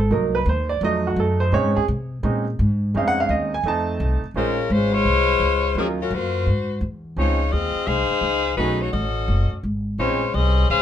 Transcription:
Already playing: upright bass G#1, grand piano A4
0.11 upright bass C2, grand piano F#3 A#3 D#4 A#4
0.35 grand piano B4
0.46 upright bass D#2, grand piano C5
0.69 grand piano D5
0.81 upright bass F2, grand piano F#3 A3 D#4 D#5
1.07 grand piano F#4
1.16 upright bass F#2, grand piano A4
1.40 grand piano C5
1.52 upright bass A#2, grand piano G#3 C4 C#4 D#4 C#5
1.64 upright bass G#2
1.76 upright bass F2, grand piano G#4
1.88 upright bass C3
2.23 upright bass A#2, grand piano G#3 C4 C#4 D#4
2.59 upright bass G#2
2.94 upright bass F2, grand piano G#3 C4 C#4 D#4 F5
3.08 grand piano F#5
3.20 grand piano F5
3.29 upright bass D#2, grand piano D#5
3.54 grand piano G#5
3.63 upright bass F2, grand piano A3 C4 D#4
3.68 grand piano A5
4.00 upright bass C2
4.22 muted upright bass stroke
4.34 upright bass A#1, grand piano G#3 C#4 D#4 F4 C5, saxophone section G#3 C#4 F4 A#4
4.70 upright bass G#1, saxophone section G#3 C#4 F4 C5
4.93 saxophone section G#3 F4 C5 C#5
5.05 upright bass C2
5.39 upright bass C#2
5.75 upright bass D#2, saxophone section F3 A#3 C#4 G#4, grand piano F#3 C#4 D#4 F4 A#4
6.02 saxophone section F#3 C#4 F4 A#4
6.11 upright bass F#2
6.15 saxophone section A#3 F4 F#4 C5
6.47 upright bass G#2
6.81 upright bass E2
7.16 upright bass C#2, grand piano F3 C4 C#4 D#4 G#4, saxophone section G#3 D#4 F4 C#5
7.52 upright bass D#2, saxophone section C4 F4 G#4 D#5
7.75 muted upright bass stroke
7.87 upright bass C2, saxophone section D#4 G#4 C5 F5
8.10 muted upright bass stroke
8.21 upright bass C#2
8.56 upright bass B1, grand piano F#3 A3 C#4 D#4 G#4, saxophone section A3 D#4 F#4 B4
8.79 saxophone section A3 D#4 F#4 C#5
8.92 upright bass A1, saxophone section C#4 F#4 A4 D#5
9.28 upright bass F#1
9.51 muted upright bass stroke
9.63 upright bass G#1
9.98 upright bass A#1, grand piano F3 C4 C#4 D#4 G#4, saxophone section G#3 F4 C5 C#5
10.34 upright bass C2, saxophone section C#4 G#4 C5 D#5
10.70 upright bass C#2, saxophone section C#4 G#4 C5 F5

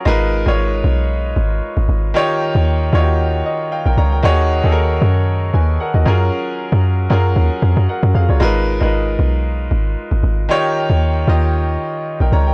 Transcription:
0.05 log drum bass G#1, grand piano G#3 D#4 F4 A#4 B4
0.46 log drum bass G#1, grand piano G#3 D#4 F4 A#4 C#5
0.84 log drum bass B1
1.36 log drum bass G#1
1.77 log drum bass G#1
1.89 log drum bass G#1
2.14 grand piano D#3 D#4 F4 G4 C#5
2.55 log drum bass D#2
2.92 log drum bass D#2, grand piano D#3 D#4 F4 F#4 C#5
3.00 grand piano G4
3.46 grand piano D#5
3.72 grand piano F5 G5
3.86 log drum bass A#1, grand piano A#4 G5
3.97 log drum bass C#2, grand piano C#5 A#5
4.12 grand piano A#4 G5
4.22 log drum bass D#2, grand piano D#3 D#4 F#4 G#4 C#5
4.63 log drum bass D#2, grand piano D#3 D#4 F#4 G#4 A4
4.72 grand piano A#4
5.02 log drum bass F#2
5.54 log drum bass D#2, grand piano B4 G#5
5.80 grand piano A#4 F#5
5.94 log drum bass D#2, grand piano F#4 D#5
6.05 log drum bass F#2, grand piano F#3 C#4 F4 G#4 A#4
6.72 log drum bass F#2
7.10 log drum bass F#2, grand piano F#3 C#4 F4 G#4 A#4
7.36 log drum bass D#2
7.62 log drum bass F2
7.77 log drum bass F#2
7.89 grand piano A#4 F#5
8.03 log drum bass F#2
8.15 log drum bass F2, grand piano G#4 F5
8.29 log drum bass C#2, grand piano F4 C#5
8.40 log drum bass G#1, grand piano G#3 D#4 F4 A#4 B4
8.81 log drum bass G#1, grand piano G#3 D#4 F4 A#4 B4
9.19 log drum bass B1
9.71 log drum bass G#1
10.12 log drum bass G#1
10.23 log drum bass G#1
10.49 grand piano D#3 D#4 F4 G4 C#5
10.90 log drum bass D#2
11.27 log drum bass D#2, grand piano D#3 D#4 F4 G4 D#5
12.20 log drum bass A#1, grand piano A#4 G5
12.32 log drum bass C#2, grand piano C#5 A#5
12.47 grand piano A#4 G5

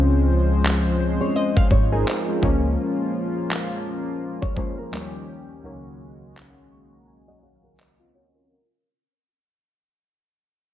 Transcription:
Already playing: fingered electric bass C#2, synth keys F3 G#3 C4 C#4, analog synth pad F3 G#3 C5
0.66 clap
1.21 nylon-string guitar C#5
1.36 nylon-string guitar D#5
1.56 nylon-string guitar F5, kick
1.71 fingered electric bass G#1, nylon-string guitar C#5, kick
1.92 synth keys D#4 G#4, nylon-string guitar A#4
2.07 synth keys C4 F4, clap
2.28 synth keys G#3 C#4
2.41 fingered electric bass C#2, synth keys F3 G#3 A#3 C#4, analog synth pad F3 A#3 F4, kick
3.51 clap
4.42 nylon-string guitar C#5, kick
4.56 synth keys F3 G#3 A#3 C#4, nylon-string guitar C5, kick
4.78 nylon-string guitar A#4
4.92 synth keys D#2 F3 G3 A#3 C4, analog synth pad D#3 C#4 G4, clap
5.01 synth keys C#4
5.63 synth keys C#2 D#3 F#3 A#3 C#4, analog synth pad C#3 G#3 F#4
6.37 clap
6.71 synth keys C#6
6.93 synth keys A#5
7.07 synth keys G#5
7.28 nylon-string guitar D#5, synth keys F#5
7.43 nylon-string guitar C#5, synth keys F5
7.63 nylon-string guitar A#4
7.79 synth keys D#5, clap
7.99 synth keys C4 F4
8.15 synth keys C#4 F#4 C#5
8.35 synth keys F4 A#4

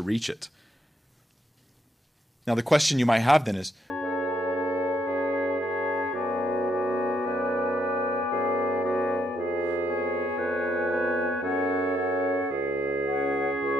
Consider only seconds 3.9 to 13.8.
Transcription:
Already playing: french horn C#4, oboe C#5, flute A5
4.01 bassoon F#2, clarinet A4
4.55 french horn C#4, oboe C#5, flute A5
5.07 bassoon F#2, clarinet G#4
5.60 french horn C#4, oboe C#5, flute A5
6.13 bassoon F#2, french horn B3, clarinet F#4, oboe D5, flute G#5
6.71 french horn B3, oboe D5, flute G#5
7.26 bassoon F#2, clarinet B4
7.80 french horn B3, oboe D5, flute G#5
8.31 bassoon F#2, clarinet G#4
8.85 french horn B3, clarinet F#4, oboe D5, flute G#5
9.35 bassoon F2, clarinet G#4
9.87 french horn B3, oboe C#5, flute G#5
10.38 bassoon F2, clarinet B4
10.90 french horn B3, oboe C#5, flute G#5
11.42 bassoon F#2, french horn C#4, clarinet A4, oboe C#5, flute F#5
11.97 french horn C#4, oboe C#5, flute F#5
12.51 bassoon C#2, clarinet G#4
13.07 french horn C#4, oboe C#5, flute F#5
13.63 bassoon C#2, flute C#6

